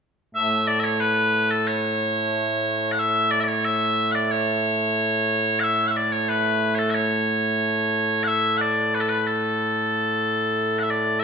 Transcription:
bagpipes
0.35 A2 A3 E5
0.67 D5
0.80 E5
0.84 C#5
1.00 B4
1.50 A4
1.67 C#5
2.92 F#5
2.99 E5
3.31 D5
3.40 D5 E5
3.48 C#5
3.65 E5
4.11 D5 F#5
4.31 C#5
5.60 E5 F#5
5.87 E5 F#5
5.97 D5
6.12 C#5
6.29 B4
6.75 A4 C#5
6.90 E5
6.94 C#5
8.23 E5 F#5
8.57 F#5
8.61 D5
8.95 B4
9.00 A4
9.09 B4
9.19 B4
9.27 A4
10.79 E5 F#5
10.90 D5
11.20 E5

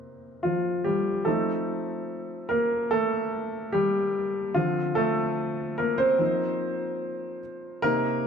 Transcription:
grand piano
Already playing: C3 A#3 D#4
0.43 F3 F4
0.84 G3 G4
1.25 F3 A3 C4 D#4 A4
2.49 A#3 A#4
2.91 A3 A4
3.72 G3 G4
4.54 D3 F3 C4 F4
4.95 A3 A4
5.78 A#3 A#4
5.98 C4 C5
6.19 F3 A#3 D#4
7.82 C3 A#3 D#4 A#4

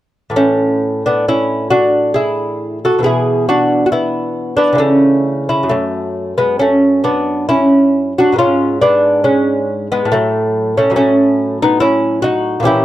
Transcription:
lute
0.30 A2 E3
0.36 A3 C#4
1.06 B3 D4
1.28 C#4 E4
1.70 D4 F#4
2.14 E4 G#4
2.85 F#4 A4
2.99 B2 E3
3.03 B3 E4 G#4
3.49 D4 F#4
3.86 F#4
3.92 B3 E4
4.57 B3 D4
4.73 C#3 E3
4.78 A3 C#4
5.49 C#4 E4
5.63 F#2
5.69 F#3 A3
6.38 G#3 B3
6.59 A3 C#4
7.04 B3 D4
7.49 C#4 E4
8.18 D4 F#4
8.32 G#2 G#3 B3
8.38 C#4 F4
8.81 B3 D4
9.24 G#3 C#4
9.92 G#3 B3
10.05 A2
10.12 F#3 A3
10.77 A3 C#4
10.90 A2 F#3
10.96 A3 C#4
11.62 B3 D#4
11.80 C#4 E4
12.22 D#4 F#4
12.60 A#2 E3 C#4
12.65 E4 G4

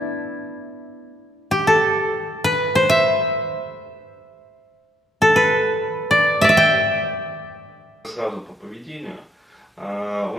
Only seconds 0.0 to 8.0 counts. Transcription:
koto
Already playing: A3 B3 D4 E4
1.51 G4
1.67 A4
2.44 B4
2.75 C5
2.90 E5
5.22 A4
5.36 B4
6.11 D5
6.41 D5 E5
6.49 E5
6.57 G5

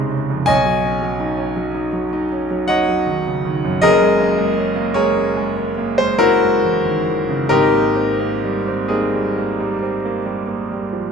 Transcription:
grand piano
Already playing: A#1 C3 C#3 G#3 C4 D#4 D#5 F5 A#5 C6
0.11 C#3
0.30 F2
0.46 B1 C#5 D#5 G#5
0.66 F#3
0.84 C#4
1.01 F#3
1.20 D#4
1.38 C#4
1.56 F#3
1.75 D#4
1.93 F#3
2.13 D#4
2.32 C#4
2.50 F#3
2.68 D#4 C#5 D#5 F#5
2.88 F#3
3.07 D#3
3.27 C#3
3.45 D#3
3.65 F#2
3.82 F#1 F#2 G#4 A#4 D#5
4.01 G#3
4.20 A#3
4.38 G#3
4.57 C#4
4.76 A#3
4.94 G#3 G#4 A#4 C#5
5.16 C#4
5.37 G#3
5.56 C#4
5.77 A#3
5.98 G#3 C5
6.19 C#4 E4 F#4 A#4
6.43 G#3
6.65 E3
6.85 D#3
7.07 E3
7.29 C#3
7.49 G#1 G#2 D#4 G4 A#4
7.74 A#3
7.96 C4
8.20 A#3
8.44 G3
8.68 C4
8.89 A#3 C4 D#4 G#4
9.14 G3
9.38 A#3
9.60 G3
9.82 C4
10.05 A#3
10.26 G3
10.47 A#3
10.71 G3
10.93 F3

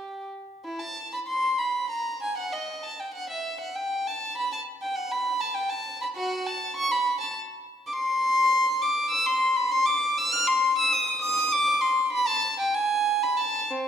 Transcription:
violin
Already playing: G4
0.64 E4
0.80 A5
1.14 B5
1.27 C6
1.58 B5
1.90 A#5
2.23 G#5
2.38 F#5
2.53 D#5
2.83 A5
3.00 G5
3.14 F#5
3.30 E5
3.60 F#5
3.75 G5
4.07 A5
4.37 B5
4.52 A5
4.82 G5
4.95 F#5
5.11 B5
5.41 A5
5.54 G5
5.70 A5
6.01 B5
6.15 F#4 F#5
6.46 A5
6.76 C#6
6.92 B5
7.20 A5
7.86 D6
7.93 C6
8.82 D6
9.10 E6
9.26 C6
9.56 B5
9.71 C6
9.86 D6
10.18 E6
10.32 F6
10.47 C6
10.78 E6
10.93 D#6
11.22 D#6
11.52 D6
11.81 C6
12.13 B5
12.27 A5
12.60 G5
12.75 G#5
13.23 B5
13.38 A5
13.70 C4

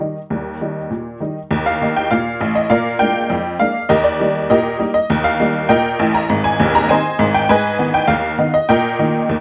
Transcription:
honky-tonk piano
Already playing: D#5
0.00 D#3 G3 D#4
0.30 D#2 G3
0.61 D#3 G3 D#4
0.90 A#2
1.20 D#3 G3 D#4
1.51 D#2
1.66 F5
1.82 D#3 A#3 D#4
1.96 G5
2.11 A#2 F5
2.40 A1 A2
2.55 D#5
2.70 A#2 A#4 D5 F5
2.99 G#3 A#3 D4 G5
3.30 F2
3.60 G#3 A#3 D4 F5
3.89 D#2 G4 A#4 D#5
4.04 D5
4.20 G3 A#3 D#4
4.50 A#2 G4 A#4 D#5
4.80 G3 A#3 D#4
4.94 D#5
5.10 D#2
5.24 F5
5.40 G3 A#3 D#4
5.69 A#2 A#4 D#5 G5
5.99 A1 A2
6.15 A#5
6.29 G#1 G#2
6.44 G#5
6.60 D#1 D#2
6.75 A#5
6.89 D#3 C4 D#4 C5 D#5 G#5
7.19 G#1 G#2
7.34 G5
7.49 G#2 B4 D#5 G#5
7.79 D#3 B3 D#4
7.94 G5
8.07 D#2 F5
8.38 D#3 B3 D#4
8.54 D#5
8.69 A#2 A#4 D#5 G5
8.99 D#3 A#3 D#4
9.29 D#2

